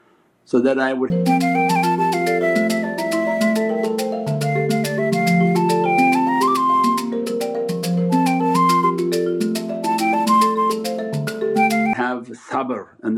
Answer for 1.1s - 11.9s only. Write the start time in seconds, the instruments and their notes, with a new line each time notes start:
Already playing: marimba F3, kalimba C5
1.12 kalimba A#4, marimba C5
1.26 kalimba C4, flute G5, maracas
1.41 marimba C4, flute F5, maracas
1.55 kalimba A#4, flute G5
1.69 kalimba F3, flute A5, maracas
1.76 flute G5
1.83 marimba F4, flute A5, maracas
1.98 kalimba G4, flute A5
2.12 kalimba F4, flute F5, maracas
2.27 marimba A4 D5, maracas
2.41 marimba F4, kalimba C5, flute E5
2.56 kalimba A3, maracas
2.70 marimba A3, flute E5, kalimba E5, maracas
2.83 flute D5, kalimba D5, marimba A5
2.98 kalimba E4, flute E5, marimba A#5, maracas
3.12 marimba E4 C6, maracas
3.27 kalimba D5, marimba A#5
3.41 kalimba A3, marimba C6, maracas
3.55 marimba A4 A5, maracas
3.69 kalimba A#4, marimba G5
3.83 kalimba A4, marimba A5, maracas
3.98 marimba C5 G5, maracas
4.12 kalimba E5, marimba F5
4.27 kalimba D3, marimba E5, maracas
4.41 marimba D3, kalimba A4, flute F5, maracas
4.55 kalimba G4, marimba A4
4.69 kalimba A3, flute F5, maracas
4.84 marimba A3, flute D5, maracas
4.98 kalimba G4, flute E5
5.12 kalimba F3, flute F5, maracas
5.26 marimba F3, maracas
5.40 marimba F4, kalimba G4
5.55 kalimba F4, flute A5, maracas
5.69 marimba A4 D5, maracas
5.84 marimba F4, kalimba C5, flute G5
5.98 kalimba C4, maracas
6.12 marimba C4, kalimba G5, flute A5, maracas
6.26 kalimba F5, marimba G5, flute A#5
6.41 kalimba G4, flute C6, maracas
6.48 flute D6
6.55 marimba G4, flute C6, maracas
6.70 kalimba F5
6.84 kalimba A#3, maracas
6.98 marimba A#3, maracas
7.12 marimba A#4, kalimba C5
7.27 kalimba A#4, maracas
7.40 marimba D5 G5, maracas
7.55 marimba A#4, kalimba F5
7.69 kalimba F3, maracas
7.83 marimba F3, kalimba C5, maracas
7.97 kalimba A#4, marimba C5
8.11 kalimba C4, flute A5, maracas
8.26 marimba C4, flute G5, maracas
8.40 kalimba A#4, flute A5
8.55 kalimba F3, flute C6, maracas
8.69 marimba F4, maracas
8.83 marimba F4, kalimba G4, flute C6
8.98 kalimba F4, maracas
9.12 marimba A4 D5, maracas
9.26 marimba F4
9.40 kalimba A3, maracas
9.55 marimba A3, kalimba E5, maracas
9.69 kalimba D5, marimba E5
9.84 kalimba E4, flute A5, maracas
9.98 marimba E4, flute G5, maracas
10.13 kalimba D5, flute A5
10.26 kalimba A3, flute C6, maracas
10.41 marimba A4, maracas
10.56 marimba A4, flute C6
10.70 kalimba A4, maracas
10.84 marimba C5 F5, maracas
10.98 marimba A4, kalimba E5
11.13 kalimba D3, maracas
11.27 marimba D3, kalimba A4, maracas
11.41 kalimba G4, marimba A4
11.56 kalimba A3, flute G5, maracas
11.70 marimba A3, flute F5, maracas
11.86 flute G5